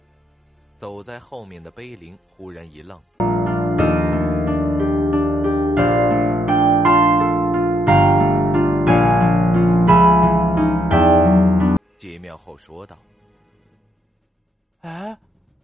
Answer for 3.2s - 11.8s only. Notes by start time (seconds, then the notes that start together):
Already playing: A#1 A3 A#3 F4 A#4 D5 F5 A#5
3.46 D4 F4
3.78 D#2 A4 A#4 D#5
4.13 A3
4.47 D4
4.79 G4
5.13 D4
5.44 G4
5.76 A#1 C5 D5 F5
6.10 A3
6.47 D4 G5
6.85 F4 F5 A5 C6
7.20 A4
7.54 F4
7.87 G1 F5 G5 A#5
8.20 A3
8.54 D4 F4
8.86 A#1 C#5 F5 G#5
9.20 F3
9.54 C#4 F4
9.87 C#2 E5 G#5 B5
10.23 E3
10.57 C#4 D#4
10.90 E2 D5 E5 G5
11.25 F#3
11.60 B3 D4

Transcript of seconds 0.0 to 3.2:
走在后面的碑林忽然一愣，